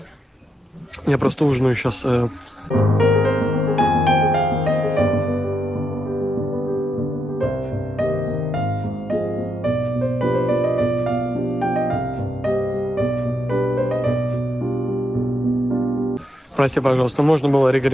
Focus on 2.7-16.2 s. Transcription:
<<
  \new Staff \with { instrumentName = "Grand piano" } { \time 4/4 \key g \phrygian \tempo 4 = 108 r8 bes'8 c''4 aes''8 g''8 f''8 ees''8 | d''2.~ d''8 r8 | c''4 ees''4 f''4 ees''4 | \tuplet 3/2 { d''4 c''8 } b'16 c''16 d''16 ees''16 d''8 f''4 g''16 ees''16 |
f''4 ees''4 d''4 b'8 c''16 ees''16 | d''2~ d''8 r4. | }
  \new Staff \with { instrumentName = "Grand piano" } { \clef bass \time 4/4 \key g \phrygian <aes,, aes,>16 ees16 c'16 aes'8 ees16 c'16 aes'16 f,16 ees16 c'16 aes'8 ees16 c'16 aes'16 | <g,, g,>16 d16 b16 g'8 d16 b16 g'16 g16 d16 b16 g'8 d16 b16 g'16 | c,8 g,8 <ees c' g'>8 ees8 aes,,8 aes,8 <f c' aes'>8 f8 | b,,8 b,8 <f d' g'>8 f8 b,,8 b,8 <f d' g'>8 f8 |
c,8 g,8 <g c' g'>8 g8 b,,8 b,8 <g d' g'>8 g8 | b,,8 b,8 <g d' f'>8 g8 b,,8 b,8 <g d' f'>8 g8 | }
>>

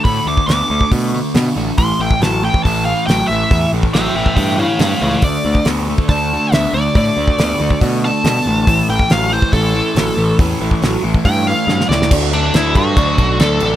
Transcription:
<<
  \new Staff \with { instrumentName = "Lead electric guitar" } { \time 4/4 \key d \major \tempo 4 = 139 b''8 d'''8 d'''4 r2 | c'''8 g''8 a''8 g''8 a''8 f''8 g''8 e''8~ | e''8 r8 <e'' g''>8 <e'' g''>8 <e'' g''>8 <cis'' f''>8 <cis'' f''>8 <cis'' f''>8 | d''4 r4 a''4 e''8 d''8 |
d''2 r8 a''4.~ | a''8 g''8 f''8 c''8 a'2 | r2 g''8 f''4 d''8 | r8 d'8 e'8 fis'4. a'4 | }
  \new Staff \with { instrumentName = "Steel-string acoustic guitar" } { \time 4/4 \key d \major r1 | r1 | r1 | <d a d' fis' a'>8 <d' fis' a'>8 <a d' fis' a'>8 <d' fis' a'>8 <d a d' fis' a'>4 <a d' fis' a'>4 |
<d a d' fis' a'>8 <d' fis' a'>8 <a d' fis' a'>4 <d a d' fis' a'>4 <a d' fis' a'>4 | <a, e a cis' e' a'>8 <a cis' e' a'>8 <a cis' e' a'>4 <a, e a cis' e' a'>4 <a cis' e' a'>4 | <a, e a cis' e' a'>8 <a cis' e' a'>8 <a cis' e' a'>4 <a, e a cis' e' a'>4 <a cis' e' a'>8 <a cis' e' a'>8 | <d a d' fis' a'>4 <a d' fis' a'>8 <d' fis' a'>8 <d a d' fis' a'>4 <a d' fis' a'>8 <d' fis' a'>8 | }
  \new Staff \with { instrumentName = "Overdriven electric guitar" } { \clef bass \time 4/4 \key d \major <d a>8 <d a>8 <d b>8 <d a>8 <d a>8 <d a>8 <d b>8 <d a>8 | <a, e>8 <a, e>8 <a, fis>8 <a, e>8 <a, e>8 <a, e>8 <a, fis>8 <a, e>8 | <a, e>8 <a, e>8 <a, fis>8 <a, e>8 <a, e>8 <a, e>8 <a, fis>8 <a, e>8 | <d a>8 <d a>8 <d b>8 <d a>8 <d a>8 <d a>8 <d b>8 <d a>8 |
<d a>8 <d a>8 <d b>8 <d a>8 <d a>8 <d a>8 <d b>8 <d a>8 | <a, e>8 <a, e>8 <a, fis>8 <a, e>8 <a, e>8 <a, e>8 <a, fis>8 <a, e>8 | <a, e>8 <a, e>8 <a, fis>8 <a, e>8 <a, e>8 <a, e>8 <a, fis>8 <a, e>8 | <d fis a d'>8 <d fis a d'>8 <d fis a d'>8 <d fis a d'>8 <d fis a d'>8 <d fis a d'>8 <d fis a d'>8 <d fis a d'>8 | }
  \new Staff \with { instrumentName = "Picked electric bass" } { \clef bass \time 4/4 \key d \major a,8 d,8 d,8 d,8 b,4 b,8 a,,8 | a,,8 a,,8 a,,4 a,,4 a,,8 a,,8 | e,8 a,,8 a,,8 a,,8 g,4 g,8 cis,8 | d,8 d,8 d,4 d,4 d,8 d,8 |
a,8 d,8 d,8 d,8 b,4 b,8 a,,8 | a,,8 a,,8 a,,4 a,,4 a,,8 a,,8 | e,8 a,,8 a,,8 a,,8 g,4 g,8 cis,8 | d,4 d,8 g,8 d,8 b,,8 d,8 a,,8 | }
  \new DrumStaff \with { instrumentName = "Drums" } \drummode { \time 4/4 <hho bd>8. bd16 <hho sn>8. bd16 <hho bd>4 <hho sn>4 | <hho bd>8. bd16 <hho sn>8. bd16 <hho bd>4 <hho sn>4 | <hho bd>8. bd16 <hho sn>8. bd16 <hho bd>4 <hho sn>4 | <hho bd>8. bd16 <hho sn>8. bd16 <hho bd>4 <hho sn>4 |
<hho bd>8. bd16 <hho sn>8. bd16 <hho bd>4 <hho sn>4 | <hho bd>8. bd16 <hho sn>8. bd16 <hho bd>4 <hho sn>4 | <hho bd>8. bd16 <hho sn>8. bd16 <hho bd>4 sn16 sn16 sn16 sn16 | <cymc bd>8 cymc8 <cymc sn>8 <cymc bd>8 <cymc bd>8 <cymc bd>8 <cymc sn>8 cymc8 | }
>>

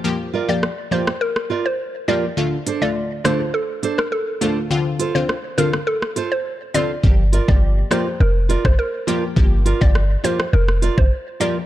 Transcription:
<<
  \new Staff \with { instrumentName = "Synth pluck" } { \time 4/4 \key g \minor \tempo 4 = 103 r8. d''8 r16 c''8 bes'16 r8 c''16 r8 d''16 r16 | r8. d''8 r16 c''8 a'16 r8 bes'16 a'8. r16 | r8. c''8 r16 bes'8 a'16 r8 c''16 r8 d''16 r16 | r8. d''8 r16 c''8 bes'16 r8 c''16 bes'8. r16 |
r8. d''8 r16 c''8 bes'16 r8 c''16 r8 d''16 r16 | }
  \new Staff \with { instrumentName = "Nylon-string guitar" } { \time 4/4 \key g \minor r8 <f' bes' d''>16 r8. <f' bes' d''>16 r8. <f' bes' d''>16 r8. <f' bes' d''>16 r16 | r8 <d' a' c''>16 r8. <d' a' c''>16 r8. <d' a' c''>16 r8. <d' a' c''>16 r16 | r8 <f' a' c''>16 r8. <f' a' c''>16 r8. <f' a' c''>16 r8. <f' a' c''>16 r16 | r8 <f' bes' d''>16 r8. <f' bes' d''>16 r8. <f' bes' d''>16 r8. <f' bes' d''>16 r16 |
r8 <f' bes' d''>16 r8. <f' bes' d''>16 r8. <f' bes' d''>16 r8. <f' bes' d''>16 r16 | }
  \new Staff \with { instrumentName = "Synth stab" } { \time 4/4 \key g \minor <f bes g'>8. <f bes g'>16 r8 <f bes g'>16 r4. r16 <f bes g'>16 r16 | <d a f'>16 r8 <d a f'>8. <d a f'>8 r4. <d a f'>8 | <d c' f'>8. <d c' f'>16 r8 <d c' f'>16 r4. r16 <d c' f'>16 r16 | <f bes g'>16 r8 <f bes g'>8. <f bes g'>8 r4. <f bes g'>8 |
<f bes g'>8. <f bes g'>16 r8 <f bes g'>16 r4. r16 <f bes g'>16 r16 | }
  \new Staff \with { instrumentName = "808-style bass" } { \clef bass \time 4/4 \key g \minor r1 | r1 | r1 | g,,8. g,,8. r8 f,,8. g,,16 r4 |
g,,8. g,,8. r8 f,,8. g,,16 r4 | }
  \new DrumStaff \with { instrumentName = "Drums" } \drummode { \time 4/4 r4 ss8. ss16 r16 ss8. r4 | r8 hh8 r8 <hh ss>8 r8 hh16 ss16 r8 hh8 | r8 hh8 ss8 hh16 ss16 r16 ss16 hh8 r8 hh8 | bd8 hh16 bd16 r8 <hh ss>8 r8 hh16 <bd ss>16 r8 hh8 |
bd8 hh16 bd16 ss8 hh16 ss16 r16 ss16 hh16 bd16 r8 hh8 | }
>>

